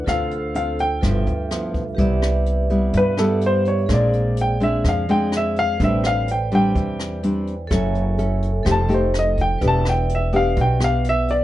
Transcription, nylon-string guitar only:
0.06 D3 C4 F4 A4
0.54 C4 F4 A4
1.02 G2 F3 B3 E4
1.51 F3 B3 E4
1.98 C3 G3 B3 E4
2.70 G3 B3 E4
2.94 G2
3.18 G3 B3 E4
3.89 A#2 G#3 C4 D4
4.60 G#3 C4 D4
4.85 F3
5.09 G#3 C4 D4
5.80 A2 G3 C4 D4
6.52 G3 C4 D4
6.76 E3
7.23 G3 C4 D4
7.70 F#3 C#4 E4 A4
8.18 C#4 E4 A4
8.65 F3 A3 D#4 G4
8.89 A3 D#4 G4
9.61 E3 B3 D4 G4
10.33 B3 D4 G4
10.57 B2
10.80 B3 D4 G4

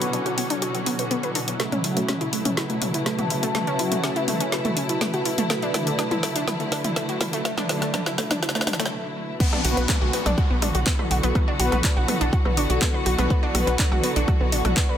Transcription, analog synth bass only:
0.02 B1
0.26 B1
0.50 B1
0.75 B1
0.86 A1
0.99 B1
1.35 B1
1.48 B1
1.84 F#1
2.46 F#1
2.70 F#1
2.94 F#1
3.30 F#1
3.43 F#1
3.79 F#1
4.40 F#1
4.65 F#1
5.74 D2
5.87 D2
6.11 D2
6.36 D2
6.60 D2
6.85 D2
7.21 D2
7.33 D2
7.70 D2
7.82 D2
8.07 D2
8.31 D2
8.55 D2
8.67 D2
8.80 D2
9.65 B1
9.77 B1
10.02 B1
10.26 B1
10.50 B1
10.62 A1
10.75 B1
11.11 B1
11.23 B1
11.60 B1
11.72 B1
11.96 B1
12.21 B1
12.45 B1
12.57 A1
12.70 B1
13.06 B1
13.19 B1
13.55 B1
13.67 B1
13.92 B1
14.16 B1
14.40 B1
14.52 A1
14.65 B1

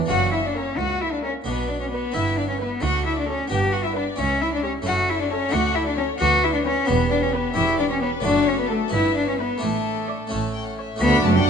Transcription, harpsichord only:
0.06 A#3 C#4 E4
0.10 F#2
0.79 C#2
1.44 B2 B3 D4
2.12 G2 B3 E4
2.80 D2 A3 D4
3.48 G2 B3 D4
4.16 C#2 C#4 E4
4.82 A3 C#4 E4
4.86 F#2
5.49 A3 D4
5.54 D2
6.18 D2 B3 D4
6.85 E2 B3 G4
7.54 E2 C#4 G4
8.20 A3 D4 F#4
8.25 F#2
8.88 B3 E4
8.92 G2
9.58 A3 D4 E4
9.62 A2
10.27 A3 C#4 E4
10.32 A2
10.96 A3 D4 F#4
11.01 D2
11.24 F#2

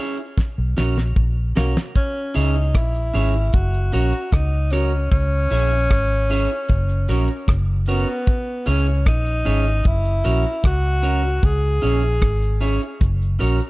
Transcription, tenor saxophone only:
Already playing: C#4
1.57 A#3
1.96 C#4
2.36 D#4
2.76 E4
3.54 F#4
3.94 F#4
4.33 D#4
4.72 C#4
5.11 C#4
7.89 B3
8.68 C#4
9.08 D#4
9.87 E4
10.66 F#4
11.45 G#4

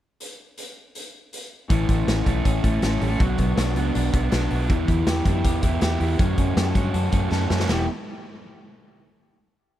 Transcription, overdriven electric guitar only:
1.70 A2 E3 A3 C#4 E4 A4
2.26 A3 C#4 E4 A4
2.64 A3 C#4 E4 A4
2.83 A3 C#4 E4 A4
3.01 A3 C#4 E4 A4
3.20 B2 F#3 B3 D4 F#4
3.76 F#3 B3 D4 F#4
4.13 F#3 B3 D4 F#4
4.32 F#3 B3 D4 F#4
4.51 F#3 B3 D4 F#4
4.69 E3 B3 E4 G4
5.25 E3 B3 E4 G4
5.62 E3 B3 E4 G4
5.81 E3 B3 E4 G4
6.00 E3 B3 E4 G4
6.18 F#3 A3 C#4 F#4
6.75 F#3 A3 C#4 F#4
7.12 F#3 A3 C#4 F#4
7.30 F#3 A3 C#4 F#4
7.50 F#3 A3 C#4 F#4
7.68 E3 B3 E4 G4

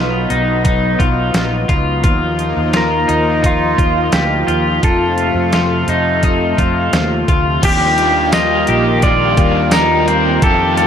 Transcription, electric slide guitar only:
Already playing: B4
2.77 A#4
3.46 F4
4.14 G4
4.84 A4
7.65 G4
8.34 D#5
9.03 D5
9.73 A#4
10.43 A4
10.78 A4

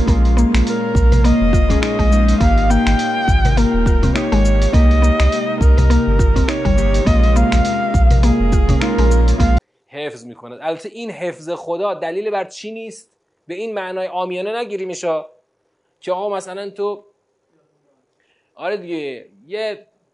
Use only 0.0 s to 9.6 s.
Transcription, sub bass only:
0.07 A#1
0.54 A#1
0.95 A#1
1.41 F1
1.99 A#1
2.41 G#1
2.86 G#1
3.28 G#1
3.74 D#1
4.32 G#1
4.73 C2
5.20 C2
5.61 C2
6.07 G1
6.65 G1
7.07 A#1
7.52 A#1
7.94 A#1
8.40 F1
8.98 A#1
9.39 A#1

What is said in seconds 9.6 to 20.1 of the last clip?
حفظ می‌کند. البته این حفظ خدا دلیل بر چی نیست؟ به این معنای آمیانه نگیریمشا که آقا مثلا تو آره دیگه یه